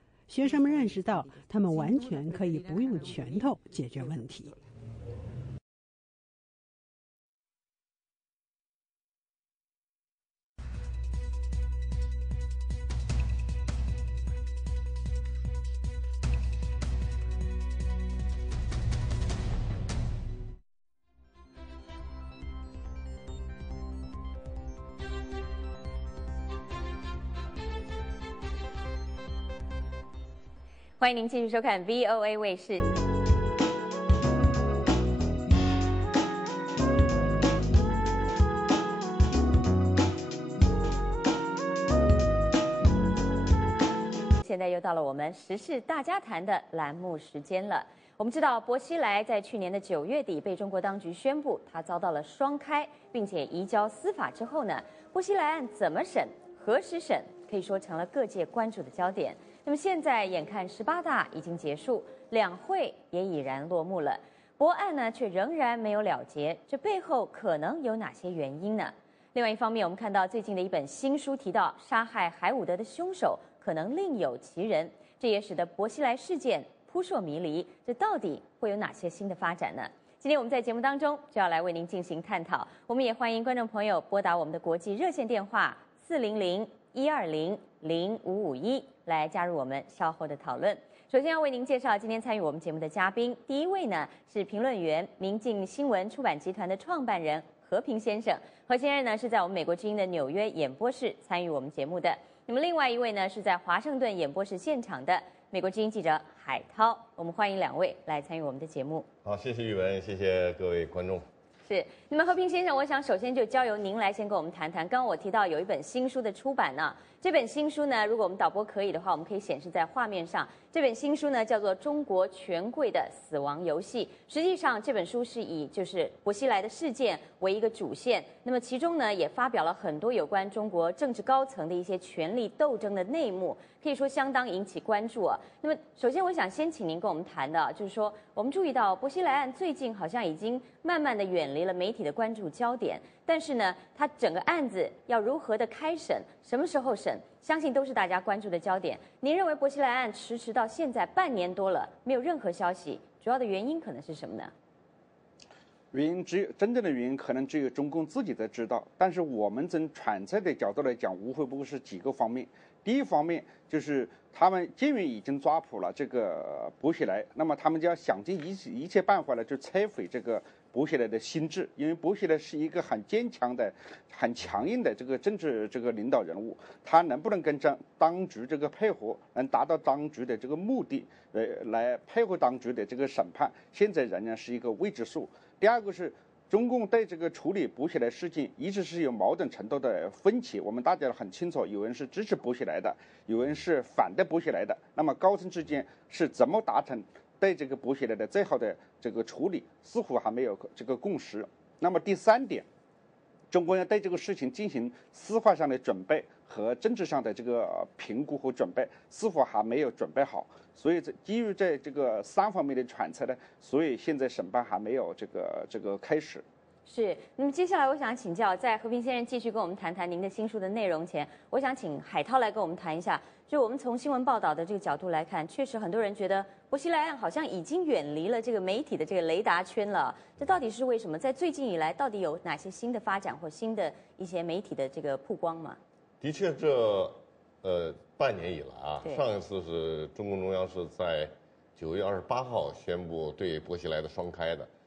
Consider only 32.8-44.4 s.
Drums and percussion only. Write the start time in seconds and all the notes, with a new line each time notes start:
32.84 shaker
32.95 closed hi-hat, shaker
33.14 shaker
33.26 kick, closed hi-hat, shaker
33.46 shaker
33.58 finger snap, snare, closed hi-hat, shaker
33.79 shaker
33.91 closed hi-hat, shaker
34.09 kick, snare, shaker
34.22 closed hi-hat, shaker
34.43 kick, shaker
34.54 closed hi-hat, shaker
34.74 shaker
34.86 finger snap, snare, closed hi-hat, shaker
35.06 shaker
35.19 closed hi-hat, shaker
35.39 shaker
35.50 kick, crash, shaker
35.69 shaker
35.81 closed hi-hat, shaker
36.02 shaker
36.13 finger snap, snare, closed hi-hat, shaker
36.34 shaker
36.46 snare, closed hi-hat, shaker
36.66 snare, shaker
36.77 closed hi-hat, shaker
36.98 kick, shaker
37.09 closed hi-hat
37.30 shaker
37.42 finger snap, snare, closed hi-hat, shaker
37.62 closed hi-hat, shaker
37.74 kick, closed hi-hat
37.94 shaker
38.05 closed hi-hat, shaker
38.24 snare, shaker
38.36 kick, closed hi-hat, shaker
38.57 shaker
38.68 finger snap, snare, closed hi-hat, shaker
38.89 shaker
39.01 closed hi-hat, shaker
39.20 kick, snare, closed hi-hat, shaker
39.32 closed hi-hat, shaker
39.53 kick, shaker
39.64 closed hi-hat
39.85 shaker
39.97 finger snap, snare, closed hi-hat, shaker
40.17 closed hi-hat, shaker
40.31 closed hi-hat
40.49 shaker
40.61 kick, closed hi-hat, shaker
40.80 snare, shaker
40.91 closed hi-hat, shaker
41.12 shaker
41.24 finger snap, snare, closed hi-hat, shaker
41.44 shaker
41.57 closed hi-hat, shaker
41.75 closed hi-hat, shaker
41.88 closed hi-hat, shaker
42.10 kick, shaker
42.19 closed hi-hat
42.41 shaker
42.52 finger snap, snare, closed hi-hat, shaker
42.73 shaker
42.85 kick, closed hi-hat
43.05 shaker
43.16 closed hi-hat, shaker
43.36 shaker
43.47 kick, closed hi-hat, shaker
43.68 shaker
43.79 finger snap, snare, closed hi-hat, shaker
44.00 shaker
44.12 snare, closed hi-hat, shaker
44.31 kick, snare, closed hi-hat, shaker